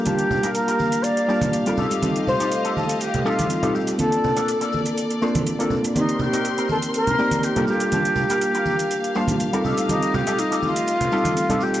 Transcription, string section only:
\new Staff \with { instrumentName = "String section" } { \time 4/4 \key g \minor \tempo 4 = 122 << { f''1~ | f''1 | d''1 | c'''2.~ c'''8 f''8~ |
f''1~ | f''1 | } \\ { <bes g'>2.~ <bes g'>8 <a ees''>8~ | <a ees''>1 | <bes a'>1 | <c' bes'>2.~ <c' bes'>8 <bes g'>8~ |
<bes g'>2.~ <bes g'>8 <a ees''>8~ | <a ees''>1 | } >> }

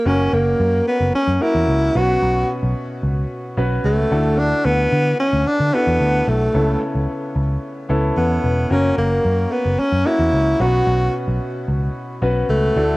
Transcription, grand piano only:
\new Staff \with { instrumentName = "Grand piano" } { \time 4/4 \key b \minor \tempo 4 = 111 <ais cis' fis' ais'>4. r4 <ais cis' fis' ais'>4 <b, b cis' fis' b'>8~ | <b, b cis' fis' b'>4 r4. <b cis' fis' b'>4 <d d' e' fis' a'>8~ | <d d' e' fis' a'>4 r4. <d' e' fis' a'>4 r8 | <cis b cis' e' a'>4. r4 <b cis' e' a'>4 r8 |
<ais cis' fis' ais'>4. r4 <ais cis' fis' cis''>4 <b, b cis' fis' b'>8~ | <b, b cis' fis' b'>4 r4. <b cis' fis' b'>4 <d d' e' fis' a'>8 | }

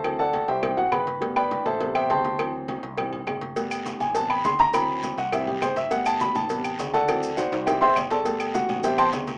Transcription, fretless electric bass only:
\new Staff \with { instrumentName = "Fretless electric bass" } { \clef bass \time 4/4 \key g \major \tempo 4 = 204 d,4. c,4 a,,8 g,,4~ | g,,4. a,,4. d,4~ | d,4. c,4. g,,4~ | g,,4. a,,4. d,4~ |
d,4. c,4. g,,4~ | g,,4. a,,4. d,4~ | d,4. c,4 a,,8 g,,4~ | g,,4. a,,4. d,4 | }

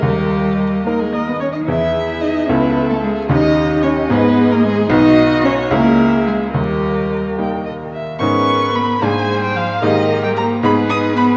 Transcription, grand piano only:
\new Staff \with { instrumentName = "Grand piano" } { \time 6/8 \key gis \minor \tempo 4. = 74 dis,4. <ais dis' ais'>4. | <e, b e' gis'>4. <cis, cis' e' a'>4. | <dis, cis' dis' g'>4. <gis, b dis' gis'>4. | <b,, b dis' fis'>4. <cis, gis cis' e'>4. |
dis,4. <g ais dis'>4. | <gis, gis b dis'>4. <gis, ais d' gis'>4. | <gis, ais dis' g'>4. <gis, b dis' gis'>4. | }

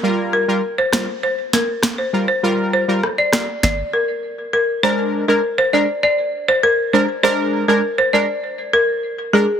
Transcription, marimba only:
\new Staff \with { instrumentName = "Marimba" } { \time 4/4 \key bes \mixolydian \tempo 4 = 100 r8 bes'16 r8 c''16 c''16 r16 c''16 r16 bes'16 r8 c''16 r16 c''16 | r8 c''16 r8 d''16 d''16 r16 d''16 r16 bes'16 r8. bes'16 r16 | c''16 r8 bes'16 r16 c''16 d''16 r16 d''16 r8 c''16 bes'16 r16 c''16 r16 | c''16 r8 bes'16 r16 c''16 d''16 r8. bes'16 r8. aes'16 r16 | }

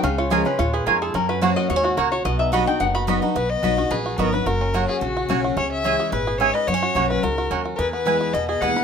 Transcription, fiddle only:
\new Staff \with { instrumentName = "Fiddle" } { \time 4/4 \key b \major \tempo 4 = 217 r1 | r1 | r1 | b'8 dis''4. gis'4 ais'8 b'8 |
ais'4. gis'8 fis'4. r8 | cis''8 e''4. b'4 cis''8 dis''8 | cis''4. b'8 ais'4. r16. ais'32 | b'8 b'4. dis''8 dis''8 fis''4 | }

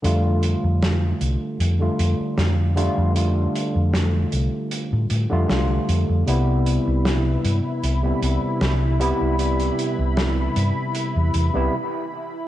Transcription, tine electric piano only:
\new Staff \with { instrumentName = "Tine electric piano" } { \clef bass \time 4/4 \key f \lydian \tempo 4 = 77 <d g a f'>2~ <d g a f'>16 <d g a f'>4~ <d g a f'>16 <d g a f'>8 | <d g a f'>2~ <d g a f'>8. <d g a f'>4~ <d g a f'>16 | <c g b e'>2~ <c g b e'>16 <c g b e'>4~ <c g b e'>16 <c g b e'>8 | <c g b e'>2~ <c g b e'>8. <c g b e'>16 r4 | }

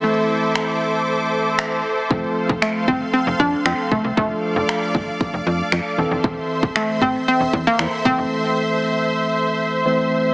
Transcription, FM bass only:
\new Staff \with { instrumentName = "FM bass" } { \clef bass \time 4/4 \key a \phrygian \tempo 4 = 116 r1 | f,,8 r16 f,,16 r8 g,,8 r16 f,,16 f,8 f,16 r16 c,16 c,16 | f,,8 r16 f,,16 r8 g,,8 r16 f,,16 f,8 f,16 r16 e,,16 f,,16 | e,,8 r16 e,,16 r8 a,,8 r16 e,,16 e,8 e,16 r16 c,16 f,,16 |
r1 | }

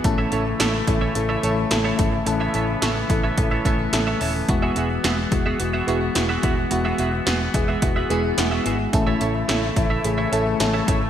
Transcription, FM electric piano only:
\new Staff \with { instrumentName = "FM electric piano" } { \time 4/4 \key a \lydian \tempo 4 = 108 << { r1 | r2. e''4 | r1 | r1 |
r1 | } \\ { <a cis' e' a'>8 <a cis' e' a'>8 <a cis' e' a'>8 <a cis' e' a'>8 <a cis' e' a'>8 <a cis' e' a'>8 <a cis' e' a'>8 <a cis' e' a'>8 | <a cis' e' a'>8 <a cis' e' a'>8 <a cis' e' a'>8 <a cis' e' a'>8 <a cis' e' a'>8 <a cis' e' a'>8 <a cis' e' a'>8 <a cis' e' a'>8 | <gis b e' fis'>8 <gis b e' gis'>8 <gis b e' fis'>8 <gis b e' fis'>8 <gis b e' fis'>8 <gis b e' fis'>8 <gis b e' fis'>8 <gis b e' fis'>8 | <gis b e' fis'>8 <gis b e' fis'>8 <gis b e' fis'>8 <gis b e' gis'>8 <gis b e' fis'>8 <gis b e' gis'>8 <gis b e' fis'>8 <gis b e' gis'>8 |
<a cis' e' a'>8 <a cis' e' a'>8 <a cis' e' a'>8 <a cis' e' a'>8 <a cis' e' gis'>8 <a cis' e' a'>8 <a cis' e' a'>8 <a cis' e' a'>8 | } >> }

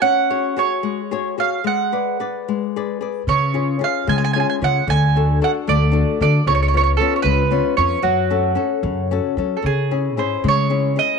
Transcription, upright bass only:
\new Staff \with { instrumentName = "Upright bass" } { \clef bass \time 6/8 \key fis \minor \tempo 4. = 75 r2. | r2. | cis4. cis4 cis8 | d,4. d,4 d8 |
cis,4. cis,4 eis,8 | fis,4. fis,4 fis8 | \key cis \minor cis4 gis,8 cis4. | }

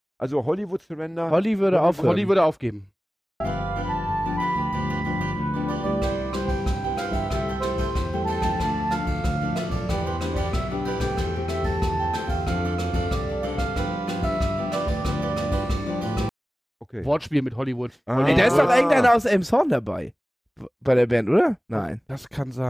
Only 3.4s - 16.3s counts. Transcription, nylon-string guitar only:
\new Staff \with { instrumentName = "Nylon-string guitar" } { \time 4/4 \key g \mixolydian \tempo 4 = 93 << { <f b d'>16 r16 <f b d'>8 r16 <f b d'>8. <f b d'>8 <f b d'>8. <f b d'>8 <g b e'>16~ | <g b e'>8 <g e'>8 r16 <g b e'>8. <g a e'>16 r16 <g a e'>8 r16 <g a e'>8 <f a d'>16~ | <f a d'>8 <f a d'>8 r16 <f a d'>8. <b d' g'>16 r16 <b d' g'>8 r16 <b d' g'>8 <a c' g'>16~ | <a c' g'>16 <a c' g'>8 <a c' g'>8. <a c' g'>8 <c' d' a'>8 r16 <c' d' a'>8. <c' d' a'>8 |
<f b d'>16 r16 <f b d'>8 r16 <f b d'>8. <f b d'>16 r16 <f b d'>8. <f b d'>8 <g c' e'>16 | } \\ { g,4 d4 g,4 d4 | c4 g,4 c4 c4 | d4 a,4 e4 b,4 | e4 e4 f4 c4 |
g,4 d4 g,4 d4 | } >> }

